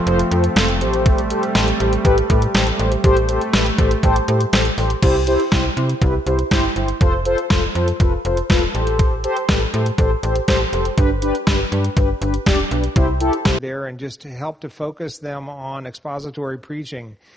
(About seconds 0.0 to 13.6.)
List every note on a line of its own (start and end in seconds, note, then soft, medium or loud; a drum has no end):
0.00 0.79 F3 medium
0.00 3.00 A3 medium
0.00 4.99 C4 medium
0.07 0.24 F1 loud
0.07 0.19 F4 loud
0.07 0.19 A4 loud
0.07 0.19 C5 loud
0.07 closed hi-hat medium
0.19 closed hi-hat medium
0.31 0.49 F2 loud
0.31 0.44 F4 medium
0.31 0.44 A4 medium
0.31 0.44 C5 loud
0.31 closed hi-hat medium
0.44 closed hi-hat medium
0.56 0.83 F1 loud
0.56 0.69 F4 medium
0.56 0.69 A4 medium
0.56 0.69 C5 medium
0.56 snare loud
0.56 closed hi-hat medium
0.68 closed hi-hat soft
0.81 1.33 A1 medium
0.81 4.99 G3 medium
0.81 1.21 G4 medium
0.81 1.21 A4 medium
0.81 1.21 C5 loud
0.81 closed hi-hat medium
0.94 closed hi-hat medium
1.06 kick loud
1.06 closed hi-hat medium
1.18 closed hi-hat soft
1.30 1.43 G4 medium
1.30 1.43 A4 medium
1.30 1.43 C5 loud
1.30 closed hi-hat medium
1.43 closed hi-hat soft
1.55 1.73 A1 loud
1.55 1.68 G4 medium
1.55 1.68 A4 medium
1.55 1.68 C5 loud
1.55 snare loud
1.55 closed hi-hat medium
1.68 closed hi-hat medium
1.80 1.98 A1 medium
1.80 1.93 G4 medium
1.80 1.93 A4 medium
1.80 1.93 C5 loud
1.80 closed hi-hat medium
1.93 closed hi-hat medium
2.05 2.22 A1 loud
2.05 2.18 G4 loud
2.05 2.18 A4 loud
2.05 2.18 B4 loud
2.05 kick medium
2.05 closed hi-hat medium
2.18 closed hi-hat medium
2.30 2.47 A2 loud
2.30 2.42 G4 medium
2.30 2.42 A4 medium
2.30 2.42 B4 medium
2.30 kick medium
2.30 closed hi-hat medium
2.42 closed hi-hat medium
2.54 2.72 A1 loud
2.54 2.67 G4 medium
2.54 2.67 A4 medium
2.54 2.67 C5 medium
2.54 snare loud
2.54 closed hi-hat medium
2.67 closed hi-hat soft
2.79 2.97 A1 loud
2.79 2.92 G4 medium
2.79 2.92 A4 medium
2.79 2.92 C5 medium
2.79 closed hi-hat medium
2.92 closed hi-hat medium
3.04 3.39 A1 loud
3.04 5.01 A3 medium
3.04 3.17 G4 loud
3.04 3.17 A4 loud
3.04 3.17 C5 loud
3.04 kick loud
3.04 closed hi-hat medium
3.17 closed hi-hat medium
3.29 3.42 G4 medium
3.29 3.42 A4 medium
3.29 3.42 C5 loud
3.29 closed hi-hat medium
3.41 closed hi-hat soft
3.54 3.71 A1 loud
3.54 3.66 G4 medium
3.54 3.66 A4 medium
3.54 3.66 B4 loud
3.54 snare loud
3.54 closed hi-hat medium
3.66 closed hi-hat medium
3.78 3.96 A1 loud
3.78 3.91 G4 medium
3.78 3.91 A4 medium
3.78 3.91 C5 loud
3.78 kick medium
3.78 closed hi-hat medium
3.91 closed hi-hat medium
4.03 4.21 A1 loud
4.03 4.16 G4 loud
4.03 4.16 A4 loud
4.03 4.16 C5 loud
4.03 kick medium
4.03 closed hi-hat medium
4.16 closed hi-hat medium
4.28 4.46 A2 loud
4.28 4.41 G4 medium
4.28 4.41 A4 medium
4.28 4.41 C5 medium
4.28 closed hi-hat medium
4.41 closed hi-hat medium
4.53 4.70 A1 loud
4.53 4.66 G4 medium
4.53 4.66 A4 medium
4.53 4.66 C5 medium
4.53 snare loud
4.53 closed hi-hat medium
4.65 closed hi-hat soft
4.78 4.95 A1 loud
4.78 4.90 G4 medium
4.78 4.90 A4 medium
4.78 4.90 C5 medium
4.78 open hi-hat medium
4.90 closed hi-hat medium
5.03 5.37 C2 loud
5.03 5.15 E4 loud
5.03 5.15 G4 loud
5.03 5.15 C5 loud
5.03 kick loud
5.03 closed hi-hat medium
5.03 crash medium
5.27 5.40 E4 loud
5.27 5.40 G4 loud
5.27 5.40 C5 loud
5.27 closed hi-hat medium
5.40 closed hi-hat soft
5.52 5.70 C2 loud
5.52 5.65 E4 medium
5.52 5.65 G4 medium
5.52 5.65 C5 medium
5.52 kick loud
5.52 snare loud
5.52 closed hi-hat medium
5.77 5.94 C3 loud
5.77 5.89 E4 medium
5.77 5.89 G4 medium
5.77 5.89 C5 medium
5.77 closed hi-hat medium
5.89 closed hi-hat medium
6.02 6.19 C2 loud
6.02 6.14 E4 medium
6.02 6.14 G4 medium
6.02 6.14 B4 loud
6.02 kick loud
6.02 closed hi-hat medium
6.26 6.44 C2 loud
6.26 6.39 E4 medium
6.26 6.39 G4 medium
6.26 6.39 C5 medium
6.26 closed hi-hat medium
6.39 closed hi-hat medium
6.51 6.69 G1 loud
6.51 6.64 E4 loud
6.51 6.64 G4 loud
6.51 6.64 C5 loud
6.51 kick loud
6.51 snare loud
6.51 closed hi-hat medium
6.76 6.93 G1 medium
6.76 6.89 E4 medium
6.76 6.89 G4 medium
6.76 6.89 C5 medium
6.76 closed hi-hat medium
6.88 closed hi-hat medium
7.01 7.36 F1 loud
7.01 7.13 F4 loud
7.01 7.13 A4 loud
7.01 7.13 C5 loud
7.01 kick loud
7.01 closed hi-hat medium
7.25 7.38 F4 loud
7.25 7.38 A4 loud
7.25 7.38 C5 loud
7.25 closed hi-hat medium
7.38 closed hi-hat soft
7.50 7.68 F1 loud
7.50 7.63 F4 medium
7.50 7.63 A4 medium
7.50 7.63 C5 loud
7.50 kick loud
7.50 snare loud
7.50 closed hi-hat medium
7.75 7.93 F2 medium
7.75 7.88 F4 medium
7.75 7.88 A4 medium
7.75 7.88 C5 loud
7.75 closed hi-hat medium
7.88 closed hi-hat medium
8.00 8.17 F1 loud
8.00 8.13 F4 medium
8.00 8.13 A4 medium
8.00 8.13 B4 loud
8.00 kick loud
8.00 closed hi-hat medium
8.25 8.42 F1 loud
8.25 8.38 F4 medium
8.25 8.38 A4 medium
8.25 8.38 C5 loud
8.25 closed hi-hat medium
8.37 closed hi-hat medium
8.50 8.67 E1 medium
8.50 8.62 F4 loud
8.50 8.62 A4 loud
8.50 8.62 B4 loud
8.50 kick loud
8.50 snare loud
8.50 closed hi-hat medium
8.75 9.27 A1 loud
8.75 9.14 G4 medium
8.75 9.14 A4 medium
8.75 9.14 C5 medium
8.75 closed hi-hat medium
8.87 closed hi-hat medium
8.99 kick loud
8.99 closed hi-hat medium
9.24 9.37 G4 loud
9.24 9.37 A4 loud
9.24 9.37 C5 loud
9.24 closed hi-hat medium
9.37 closed hi-hat soft
9.49 9.66 A1 loud
9.49 9.61 G4 medium
9.49 9.61 A4 medium
9.49 9.61 B4 loud
9.49 kick loud
9.49 snare loud
9.49 closed hi-hat medium
9.74 9.91 A2 loud
9.74 9.86 G4 medium
9.74 9.86 A4 medium
9.74 9.86 C5 loud
9.74 closed hi-hat medium
9.86 closed hi-hat medium
9.98 10.16 A1 loud
9.98 10.11 G4 medium
9.98 10.11 A4 medium
9.98 10.11 C5 loud
9.98 kick loud
9.98 closed hi-hat medium
10.23 10.41 A1 loud
10.23 10.36 G4 medium
10.23 10.36 A4 medium
10.23 10.36 C5 loud
10.23 closed hi-hat medium
10.36 closed hi-hat medium
10.48 10.65 A1 loud
10.48 10.60 G4 loud
10.48 10.60 A4 loud
10.48 10.60 C5 loud
10.48 kick loud
10.48 snare loud
10.48 closed hi-hat medium
10.73 10.90 F1 medium
10.73 10.85 G4 medium
10.73 10.85 A4 medium
10.73 10.85 C5 medium
10.73 closed hi-hat medium
10.85 closed hi-hat medium
10.97 11.32 G1 loud
10.97 11.10 D4 loud
10.97 11.10 G4 loud
10.97 11.10 B4 loud
10.97 kick loud
10.97 closed hi-hat medium
11.22 11.35 D4 loud
11.22 11.35 G4 loud
11.22 11.35 B4 loud
11.22 closed hi-hat medium
11.35 closed hi-hat soft
11.47 11.65 G1 loud
11.47 11.60 D4 medium
11.47 11.60 G4 medium
11.47 11.60 B4 medium
11.47 kick loud
11.47 snare loud
11.47 closed hi-hat medium
11.72 11.89 G2 medium
11.72 11.84 D4 medium
11.72 11.84 G4 medium
11.72 11.84 B4 medium
11.72 closed hi-hat medium
11.84 closed hi-hat medium
11.97 12.14 G1 loud
11.97 12.09 D4 medium
11.97 12.09 G4 medium
11.97 12.09 B4 loud
11.97 kick loud
11.97 closed hi-hat medium
12.21 12.39 G1 loud
12.21 12.34 D4 medium
12.21 12.34 G4 medium
12.21 12.34 B4 loud
12.21 closed hi-hat medium
12.34 closed hi-hat medium
12.46 12.64 E1 medium
12.46 12.59 D4 loud
12.46 12.59 G4 loud
12.46 12.59 D5 loud
12.46 kick loud
12.46 snare loud
12.46 closed hi-hat medium
12.71 12.89 B1 medium
12.71 12.84 D4 medium
12.71 12.84 G4 medium
12.71 12.84 B4 medium
12.71 closed hi-hat medium
12.84 closed hi-hat medium
12.96 13.31 C2 loud
12.96 13.08 E4 loud
12.96 13.08 G4 loud
12.96 13.08 C5 loud
12.96 kick loud
12.96 closed hi-hat medium
13.20 13.33 E4 loud
13.20 13.33 G4 loud
13.20 13.33 A4 loud
13.20 closed hi-hat medium
13.33 closed hi-hat soft
13.45 13.59 C2 loud
13.45 13.58 E4 medium
13.45 13.58 G4 medium
13.45 13.58 C5 medium
13.45 kick loud
13.45 snare loud
13.45 closed hi-hat medium